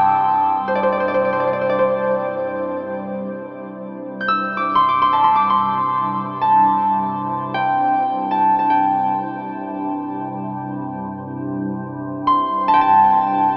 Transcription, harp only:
0.00 1.24 G5 medium
0.00 0.89 A5 medium
0.00 0.63 C6 medium
0.00 0.43 D6 medium
0.00 0.25 E6 medium
0.68 0.83 C5 medium
0.75 0.92 D5 medium
0.83 1.00 C5 medium
0.92 1.08 D5 medium
1.00 1.14 C5 medium
1.08 1.24 D5 soft
1.14 1.32 C5 soft
1.25 1.40 D5 medium
1.33 1.47 C5 medium
1.40 1.53 D5 medium
1.47 1.61 C5 soft
1.53 1.69 D5 soft
1.61 1.78 C5 medium
1.69 3.54 D5 soft
1.79 3.77 C5 medium
4.21 5.26 G6 medium
4.28 5.42 E6 medium
4.57 4.88 D6 medium
4.75 5.01 C6 medium
4.89 5.35 D6 medium
5.02 5.23 C6 medium
5.13 6.41 A5 medium
5.24 5.49 C6 medium
5.36 6.57 D6 medium
5.50 6.80 C6 medium
6.41 7.86 A5 medium
7.54 8.70 G5 medium
8.31 8.58 A5 medium
8.59 10.04 A5 soft
8.70 10.47 G5 medium
12.27 13.56 C6 medium
12.68 12.81 A5 medium
12.74 13.56 G5 medium
12.81 13.56 A5 medium

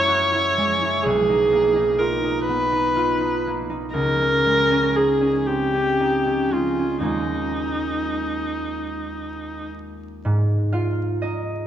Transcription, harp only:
0.00 1.08 F#2 soft
0.00 0.56 G#3 soft
0.00 1.51 A#3 soft
0.00 0.32 E4 soft
0.08 0.48 F#4 soft
0.33 0.82 E4 soft
0.58 1.08 G#3 soft
0.84 1.09 E4 soft
1.05 3.99 B1 soft
1.29 1.75 D#4 soft
1.53 3.46 A#3 soft
1.76 2.22 D#4 soft
2.00 2.40 F4 soft
2.24 2.71 D#4 soft
2.48 3.99 B3 soft
2.72 3.19 D#4 soft
2.96 3.37 F4 soft
3.20 3.68 D#4 soft
3.47 3.99 A#3 soft
3.70 3.98 D#4 soft
3.94 7.09 C#2 soft
4.21 4.70 C#4 soft
4.46 6.51 G#3 soft
4.71 5.20 C#4 soft
4.96 5.39 D#4 soft
5.21 5.73 C#4 soft
5.48 7.10 C4 soft
5.74 6.25 C#4 soft
6.00 6.44 D#4 soft
6.26 6.78 C#4 soft
6.52 7.01 G#3 soft
6.79 7.02 C#4 soft
7.00 10.27 D#2 soft
7.00 10.92 G#3 soft
7.00 10.93 A#3 soft
7.00 10.29 C#4 soft
7.05 10.29 F4 soft
10.25 11.66 G#2 soft
10.73 11.66 F4 soft
10.73 11.59 F5 soft
11.22 11.66 D#4 soft
11.22 11.66 D#5 soft

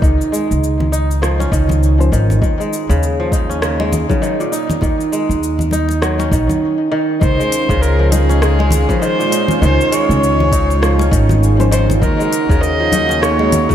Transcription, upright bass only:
0.02 0.16 C#2 loud
0.51 1.49 C#2 medium
1.52 2.08 C#2 medium
2.12 2.37 G#1 medium
2.42 2.56 D#2 loud
2.89 4.04 D#2 medium
4.82 4.96 D#2 loud
5.29 6.28 D#2 medium
6.32 6.46 A#1 medium
7.22 7.36 C#2 loud
7.69 8.84 C#2 medium
9.62 9.76 C#2 loud
10.09 11.08 C#2 medium
11.12 11.98 G#1 medium
12.02 12.16 D#2 loud
12.49 13.64 D#2 medium

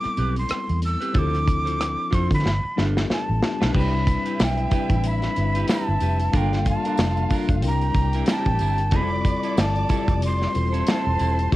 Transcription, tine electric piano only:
0.00 1.17 G3 medium
0.00 1.16 B3 medium
0.00 1.14 C4 medium
0.00 1.15 E4 medium
0.00 1.17 A4 medium
1.13 1.95 F3 medium
1.13 1.95 C4 medium
1.13 1.95 D4 medium
1.13 1.95 E4 medium
1.13 1.22 G4 medium
1.22 1.99 A4 loud
2.11 2.44 F3 medium
2.11 2.44 C4 medium
2.11 2.44 D4 medium
2.11 2.45 E4 medium
2.11 2.45 A4 medium
2.76 3.31 G3 medium
2.76 3.31 B3 medium
2.76 3.31 D4 medium
2.76 3.32 F4 medium
2.76 2.85 G4 medium
2.85 3.35 A4 medium
3.41 3.69 G3 medium
3.41 3.69 B3 medium
3.41 3.69 D4 medium
3.41 3.69 F4 medium
3.41 3.69 G4 medium
3.74 4.54 G3 loud
3.74 4.54 C4 medium
3.74 4.55 D4 medium
3.74 4.55 E4 medium
3.74 4.55 B4 loud
4.70 5.25 G3 medium
4.70 5.25 C4 medium
4.70 5.26 D4 medium
4.70 5.26 E4 medium
4.70 5.26 B4 medium
5.36 6.17 G3 medium
5.36 6.17 C4 medium
5.36 6.17 D4 medium
5.36 6.17 E4 medium
5.36 6.18 B4 medium
6.32 6.73 G3 loud
6.32 6.74 A#3 medium
6.32 6.74 D4 medium
6.32 6.74 F4 medium
6.32 6.74 A4 loud
6.84 7.22 G3 medium
6.84 7.23 A#3 medium
6.84 7.23 D4 medium
6.84 7.23 F4 medium
6.84 7.23 A4 medium
7.29 7.61 G3 medium
7.29 7.63 A#3 medium
7.29 7.62 D4 medium
7.29 7.63 F4 medium
7.29 7.63 A4 medium
7.62 8.68 G3 medium
7.62 8.69 C4 medium
7.62 8.69 D4 medium
7.62 8.69 E4 medium
7.62 8.69 A#4 medium
8.92 9.73 G3 loud
8.92 9.73 C4 medium
8.92 9.73 E4 medium
8.92 9.74 F4 medium
8.92 9.74 A4 loud
9.89 10.44 G3 medium
9.89 10.44 C4 medium
9.89 10.44 E4 medium
9.89 10.44 F4 medium
9.89 10.45 G4 medium
10.54 11.35 G3 medium
10.54 11.35 C4 medium
10.54 11.35 E4 medium
10.54 11.36 F4 medium
10.54 11.36 A4 medium
11.52 11.56 A3 loud
11.52 11.56 C4 medium
11.52 11.56 E4 medium

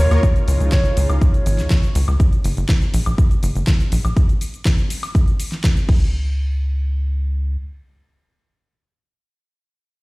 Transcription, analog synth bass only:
0.11 0.20 D#2 medium
0.48 0.57 C#2 medium
0.60 0.69 C#2 medium
0.97 1.06 C#2 loud
1.10 1.18 C#2 medium
1.46 1.60 G#1 loud
1.59 1.67 C#2 medium
1.95 2.04 C#2 loud
2.08 2.17 C#2 medium
2.44 2.54 F#1 medium
2.57 2.66 F#1 medium
2.94 3.03 A#1 loud
3.06 3.15 A#1 medium
3.43 3.52 F#1 loud
3.56 3.64 F#1 medium
3.92 4.01 A#1 loud
4.05 4.13 A#1 medium
5.89 7.57 C#2 loud

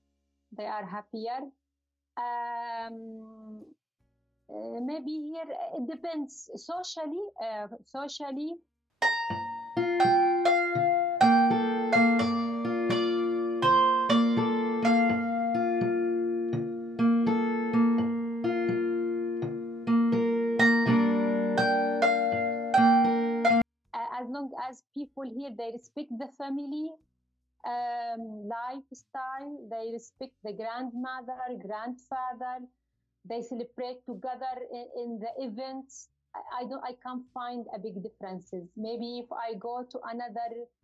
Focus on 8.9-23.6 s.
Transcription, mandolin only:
9.02 10.00 A#5 loud
10.00 10.45 G5 medium
10.45 11.14 F5 medium
11.21 11.88 G5 medium
11.93 12.20 F5 medium
12.19 12.89 D5 medium
12.90 13.59 D5 medium
13.62 14.09 C5 medium
14.10 14.84 D5 medium
14.85 16.96 F5 medium
20.60 21.55 A#5 medium
21.58 22.01 G5 medium
22.02 22.73 F5 medium
22.74 23.44 G5 medium
23.45 23.62 F5 medium

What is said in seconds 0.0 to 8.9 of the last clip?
they are happier. Um, uh, maybe here it depends socially. Uh, socially,